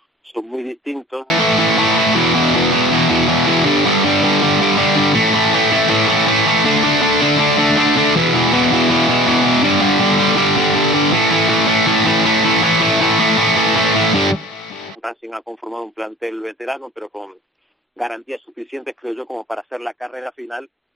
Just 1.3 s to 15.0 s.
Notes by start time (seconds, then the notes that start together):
1.39 A2 E3 A3
1.58 A2 E3 A3
1.78 A2 E3 A3
1.97 A2 E3 A3
2.14 E2 B2 E3
2.35 E2 B2 E3
2.55 E2 B2 E3
2.72 E2 B2 E3
2.91 E2 B2 E3
3.09 E2 B2 E3
3.28 E2 B2 E3
3.47 E2 B2 E3
3.65 G2 D3 G3
3.86 G2 D3 G3
4.04 G2 D3 G3
4.23 G2 D3 G3
4.43 G2 D3 G3
4.61 G2 D3 G3
4.77 G2 D3 G3
4.96 G2 D3 G3
5.14 A2 E3 A3
5.34 A2 E3 A3
5.53 A2 E3 A3
5.71 A2 E3 A3
5.89 A2 E3 A3
6.08 A2 E3 A3
6.27 A2 E3 A3
6.47 A2 E3 A3
6.66 D3 A3 D4
6.84 D3 A3 D4
7.01 D3 A3 D4
7.21 D3 A3 D4
7.37 D3 A3 D4
7.57 D3 A3 D4
7.76 D3 A3 D4
7.96 D3 A3 D4
8.16 E2 B2 E3
8.34 E2 B2 E3
8.53 E2 B2 E3
8.72 E2 B2 E3
8.90 E2 B2 E3
9.08 E2 B2 E3
9.27 E2 B2 E3
9.45 E2 B2 E3
9.63 G2 D3 G3
9.81 G2 D3 G3
9.99 G2 D3 G3
10.18 G2 D3 G3
10.36 G2 D3 G3
10.57 G2 D3 G3
10.75 G2 D3 G3
10.94 G2 D3 G3
11.13 A2 E3 A3
11.31 A2 E3 A3
11.49 A2 E3 A3
11.67 A2 E3 A3
11.87 A2 E3 A3
12.05 A2 E3 A3
12.25 A2 E3 A3
12.44 A2 E3 A3
12.62 A2 E3 A3
12.80 A2 E3 A3
13.00 A2 E3 A3
13.19 A2 E3 A3
13.38 A2 E3 A3
13.56 A2 E3 A3
13.76 A2 E3 A3
13.94 A2 E3 A3
14.13 G2 D3 G3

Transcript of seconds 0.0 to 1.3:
son muy distintos.